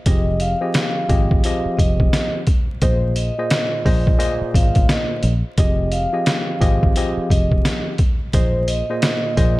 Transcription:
0.06 F1 F3 C4 G4 G#4 D#5, kick, closed hi-hat
0.40 F5, closed hi-hat
0.61 F3 C4 G4 G#4 D#5
0.74 snare, closed hi-hat
1.08 G#1 F3 C4 G4 G#4 D#5, kick, closed hi-hat
1.31 kick
1.44 F3 C4 G4 G#4 D#5, closed hi-hat
1.66 muted fingered electric bass stroke
1.77 F1 D#5, kick, closed hi-hat
2.00 kick
2.13 snare, closed hi-hat
2.47 kick, closed hi-hat
2.82 A#1 A#2 A#3 G#4 C5 D#5, kick, closed hi-hat
3.15 D#5, closed hi-hat
3.38 A#2 A#3 G#4 C5 D#5
3.50 snare, closed hi-hat
3.85 A#1 A#2 A#3 G#4 C5 D#5, kick, open hi-hat
4.07 kick
4.18 A#2 A#3 G#4 C5 D#5, closed hi-hat
4.41 muted fingered electric bass stroke
4.55 G#1 F5, kick, closed hi-hat
4.75 kick, closed hi-hat
4.89 D#5, snare, closed hi-hat
5.23 A#1, closed hi-hat
5.58 F1 F3 C4 G4 G#4 D#5, kick, closed hi-hat
5.92 F5, closed hi-hat
6.13 F3 C4 G4 G#4 D#5
6.26 snare, closed hi-hat
6.60 G#1 F3 C4 G4 G#4 D#5, kick, closed hi-hat
6.83 kick
6.96 F3 C4 G4 G#4 D#5, closed hi-hat
7.17 muted fingered electric bass stroke
7.30 F1 D#5, kick, closed hi-hat
7.52 kick
7.65 snare, closed hi-hat
7.98 kick, closed hi-hat
8.33 A#1 A#2 A#3 G#4 C5 D#5, kick, closed hi-hat
8.68 D#5, closed hi-hat
8.90 A#2 A#3 G#4 C5 D#5
9.02 snare, closed hi-hat
9.36 A#1 A#2 A#3 G#4 C5 D#5, kick, closed hi-hat

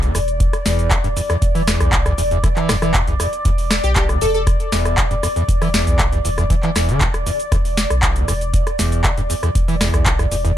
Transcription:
Already playing: B1 D5
0.03 E2, closed hi-hat, shaker
0.15 E1 E2, cross-stick, open hi-hat, shaker
0.28 closed hi-hat, shaker
0.40 kick, closed hi-hat, shaker
0.53 cross-stick, closed hi-hat, shaker
0.65 E1 E2, snare, open hi-hat, shaker
0.79 closed hi-hat, shaker
0.91 E1, kick, cross-stick, clap, closed hi-hat, shaker
1.04 E1 G2, closed hi-hat, shaker
1.16 E2, open hi-hat, shaker
1.30 E2, cross-stick, closed hi-hat, shaker
1.42 E1, kick, closed hi-hat, shaker
1.55 E3, open hi-hat, shaker
1.67 E2, cross-stick, snare, open hi-hat, shaker
1.80 B1, cross-stick, closed hi-hat, shaker
1.92 E1, kick, clap, closed hi-hat, shaker
2.06 E2, cross-stick, closed hi-hat, shaker
2.18 E1 E2, open hi-hat, shaker
2.31 E2, closed hi-hat, shaker
2.44 E3, kick, cross-stick, closed hi-hat, shaker
2.56 E3, clap, closed hi-hat, shaker
2.69 E1 E2, cross-stick, snare, open hi-hat, shaker
2.82 E3, cross-stick, closed hi-hat, shaker
2.94 E2, kick, clap, closed hi-hat, shaker
3.07 B1 E2, closed hi-hat, shaker
3.20 E2, cross-stick, open hi-hat, shaker
3.33 closed hi-hat, shaker
3.45 E1 E2, kick, closed hi-hat, shaker
3.58 open hi-hat, shaker
3.71 cross-stick, snare, open hi-hat, shaker
3.84 B1 G4, closed hi-hat, shaker
3.96 E1 G4, kick, clap, closed hi-hat, shaker
4.09 E2, cross-stick, closed hi-hat, shaker
4.21 E1 E2 A4, open hi-hat, shaker
4.34 A4, closed hi-hat, shaker
4.47 kick, cross-stick, closed hi-hat, shaker
4.60 closed hi-hat, shaker
4.72 E1 E2, snare, open hi-hat, shaker
4.85 cross-stick, closed hi-hat, shaker
4.98 E1, kick, clap, closed hi-hat, shaker
5.11 E1 G2, closed hi-hat, shaker
5.23 E2, cross-stick, open hi-hat, shaker
5.36 E2, closed hi-hat, shaker
5.48 E1, kick, closed hi-hat, shaker
5.62 E3, cross-stick, open hi-hat, shaker
5.74 E2, snare, open hi-hat, shaker
5.87 B1, closed hi-hat, shaker
5.99 E1, kick, cross-stick, clap, closed hi-hat, shaker
6.12 E2, closed hi-hat, shaker
6.25 E1 E2, open hi-hat, shaker
6.38 E2, cross-stick, closed hi-hat, shaker
6.50 E3, kick, closed hi-hat, shaker
6.63 E3, clap, closed hi-hat, shaker
6.76 E1 E2, cross-stick, snare, open hi-hat, shaker
6.89 D3, closed hi-hat, shaker
7.01 E1, kick, clap, closed hi-hat, shaker
7.14 E1, cross-stick, closed hi-hat, shaker
7.26 E2, open hi-hat, shaker
7.40 closed hi-hat, shaker
7.52 E1 E2, kick, cross-stick, closed hi-hat, shaker
7.65 open hi-hat, shaker
7.77 snare, open hi-hat, shaker
7.90 B1, cross-stick, closed hi-hat, shaker
8.03 E1, kick, clap, closed hi-hat, shaker
8.16 E2, closed hi-hat, shaker
8.28 E1 E2, cross-stick, open hi-hat, shaker
8.41 closed hi-hat, shaker
8.54 kick, closed hi-hat, shaker
8.67 cross-stick, closed hi-hat, shaker
8.79 E1 E2, snare, open hi-hat, shaker
8.92 closed hi-hat, shaker
9.04 E1, kick, cross-stick, clap, closed hi-hat, shaker
9.17 E1 G2, closed hi-hat, shaker
9.30 E2, open hi-hat, shaker
9.43 E2, cross-stick, closed hi-hat, shaker
9.55 E1, kick, closed hi-hat, shaker
9.68 E3, open hi-hat, shaker
9.81 E2, cross-stick, snare, open hi-hat, shaker
9.94 B1, cross-stick, closed hi-hat, shaker
10.06 E1, kick, clap, closed hi-hat, shaker
10.19 E2, cross-stick, closed hi-hat, shaker
10.31 E1 E2, open hi-hat, shaker
10.45 E2, closed hi-hat, shaker

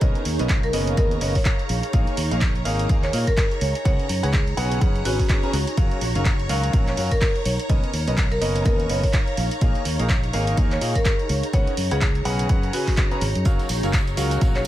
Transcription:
Already playing: D#4 G#4 C#5 F5 A#5
0.01 B1 B2 C#4 A#4 B4 D#5, kick, closed hi-hat
0.15 closed hi-hat
0.25 D#2, open hi-hat
0.39 B1 B2 C#4 A#4 B4 D#5, closed hi-hat
0.49 kick, clap, closed hi-hat
0.63 A#4, closed hi-hat
0.73 F#1 B2 C#4 A#4 B4 D#5, open hi-hat
0.87 closed hi-hat
0.97 D#2 B2 C#4 A#4 B4 D#5, kick, closed hi-hat
1.11 closed hi-hat
1.21 F#1 B2 C#4 A#4 B4 C#5 D#5, open hi-hat
1.35 C#5, kick, open hi-hat
1.45 kick, clap, closed hi-hat
1.59 closed hi-hat
1.69 A#1, open hi-hat
1.83 closed hi-hat
1.93 A#1 A#3 D#4 G#4 A#4 F5, kick, closed hi-hat
2.07 closed hi-hat
2.17 D#2, open hi-hat
2.31 A#1 A#3 D#4 G#4 A#4 F5, closed hi-hat
2.41 kick, clap, closed hi-hat
2.55 closed hi-hat
2.65 G#1 A#3 D#4 G#4 A#4 F5, open hi-hat
2.79 closed hi-hat
2.89 D#2 A#3 D#4 G#4 A#4 F5, kick, closed hi-hat
3.03 C#5, clap, closed hi-hat
3.13 A#2 A#3 D#4 G#4 A#4 F5, open hi-hat
3.27 A#4, kick, closed hi-hat
3.37 kick, clap, closed hi-hat
3.51 closed hi-hat
3.61 C#2 C#5, open hi-hat
3.75 closed hi-hat
3.85 C#2 C#3 C#4 G#4 B4 C#5 F#5, kick, closed hi-hat
3.99 closed hi-hat
4.09 F#2, open hi-hat
4.23 C#2 C#3 C#4 G#4 B4 F#5, closed hi-hat
4.33 kick, clap, closed hi-hat
4.47 closed hi-hat
4.57 B1 C#3 C#4 G#4 B4 F#5, open hi-hat
4.72 closed hi-hat
4.81 C#3 C#4 G#4 B4 F#5, kick, closed hi-hat
4.96 closed hi-hat
5.05 G#1 C#3 C#4 F#4 G#4 B4 G#5, open hi-hat
5.19 kick, open hi-hat
5.29 kick, clap, closed hi-hat
5.43 C#3 C#4 G#4 B4 A#5, closed hi-hat
5.53 C#2, open hi-hat
5.67 closed hi-hat
5.77 F#1 F#3 C#4 D#4 F#4 A#4 F5, kick, closed hi-hat
5.91 closed hi-hat
6.01 A#1, open hi-hat
6.15 F#1 F#3 C#4 F#4 A#4 F5, closed hi-hat
6.20 G#4
6.25 C#5, kick, clap, closed hi-hat
6.39 closed hi-hat
6.49 C#2 F#3 C#4 F#4 A#4 F5, open hi-hat
6.54 F5
6.63 closed hi-hat
6.73 A#1 F#3 C#4 F#4 A#4 F5, kick, closed hi-hat
6.87 C#5, clap, closed hi-hat
6.97 F#2 F#3 C#4 F#4 A#4 F5, open hi-hat
7.11 A#4, kick, closed hi-hat
7.21 A#4, kick, clap, closed hi-hat
7.36 closed hi-hat
7.45 B1 C#5, open hi-hat
7.59 closed hi-hat
7.69 B1 B2 C#4 A#4 B4 D#5, kick, closed hi-hat
7.84 closed hi-hat
7.93 D#2, open hi-hat
8.07 B1 B2 C#4 A#4 B4 D#5, closed hi-hat
8.17 kick, clap, closed hi-hat
8.32 A#4, closed hi-hat
8.41 F#1 B2 C#4 A#4 B4 D#5, open hi-hat
8.56 closed hi-hat
8.65 D#2 B2 C#4 A#4 B4 D#5, kick, closed hi-hat
8.80 closed hi-hat
8.89 F#1 B2 C#4 A#4 B4 C#5 D#5, open hi-hat
9.04 C#5, kick, open hi-hat
9.13 kick, clap, closed hi-hat
9.28 closed hi-hat
9.37 A#1, open hi-hat
9.51 closed hi-hat
9.61 A#1 A#3 D#4 G#4 A#4 F5, kick, closed hi-hat
9.75 closed hi-hat
9.85 D#2, open hi-hat
9.99 A#1 A#3 D#4 G#4 A#4 F5, closed hi-hat
10.09 kick, clap, closed hi-hat
10.23 closed hi-hat
10.33 G#1 A#3 D#4 G#4 A#4 F5, open hi-hat
10.47 closed hi-hat
10.57 D#2 D#4 G#4 A#4 F5, kick, closed hi-hat
10.71 C#5, clap, closed hi-hat
10.81 A#2 A#3 D#4 G#4 A#4 F5, open hi-hat
10.95 A#4, kick, closed hi-hat
11.05 A#4, kick, clap, closed hi-hat
11.19 closed hi-hat
11.29 C#2 C#5, open hi-hat
11.43 closed hi-hat
11.53 C#2 C#3 C#4 G#4 B4 C#5 F#5, kick, closed hi-hat
11.67 closed hi-hat
11.77 F#2, open hi-hat
11.91 C#2 C#3 C#4 G#4 B4 F#5, closed hi-hat
12.01 kick, clap, closed hi-hat
12.15 closed hi-hat
12.25 B1 C#3 C#4 G#4 B4 F#5, open hi-hat
12.39 closed hi-hat
12.49 F#2 C#3 C#4 G#4 B4 F#5, kick, closed hi-hat
12.63 closed hi-hat
12.73 C#3 C#4 F#4 G#4 B4 G#5, open hi-hat
12.87 kick, clap, open hi-hat
12.97 kick, clap, closed hi-hat
13.11 C#3 C#4 G#4 B4 A#5, closed hi-hat
13.21 G#1, open hi-hat
13.35 F#2, closed hi-hat
13.45 F#1 F#3 C#4 F#4 A#4 C#5 F5 A#5, kick, closed hi-hat, tambourine
13.59 closed hi-hat, tambourine
13.69 A#1, open hi-hat, tambourine
13.83 F#1 F#3 C#4 F#4 A#4 F5, closed hi-hat, tambourine
13.89 F5
13.93 kick, clap, closed hi-hat, tambourine
14.07 closed hi-hat, tambourine
14.17 C#2 F#3 C#4 F#4 A#4 F5, open hi-hat, tambourine
14.31 closed hi-hat, tambourine
14.41 F#3 C#4 F#4 A#4 F5, kick, closed hi-hat, tambourine
14.55 C#5, clap, closed hi-hat, tambourine

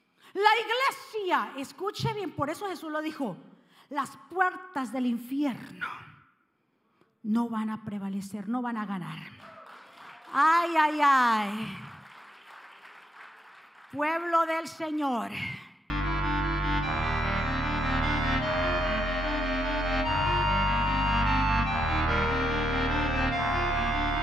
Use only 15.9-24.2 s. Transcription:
Already playing: G1 G2
16.02 E4
16.21 D4
16.41 E4
16.61 D4
16.81 D#1 D#2 G5
17.02 G4
17.22 G3
17.42 C4
17.61 D4
17.81 C4
18.01 D4 F5
18.21 C4
18.40 F1 F2 D#5
18.60 F4
18.81 A3
19.02 C4
19.22 D4
19.42 C4
19.62 D4
19.83 C4
20.03 G1 G2 A#5
20.24 F4
20.45 G3
20.64 A#3
20.84 C4
21.04 A#3
21.24 C4 A5
21.45 A#3
21.66 D#1 D#2 G5
21.87 D#4
22.06 G3 A#4
22.27 C4
22.46 D4
22.67 C4
22.88 D4 C5
23.11 C4
23.31 D1 D2 F5
23.52 F4
23.71 A#3
23.91 D4
24.11 D#4

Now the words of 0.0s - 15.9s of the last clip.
La iglesia, escuche bien, por eso Jesús lo dijo, las puertas del infierno no van a prevalecer, no van a ganar. Ay, ay, ay. Pueblo del Señor.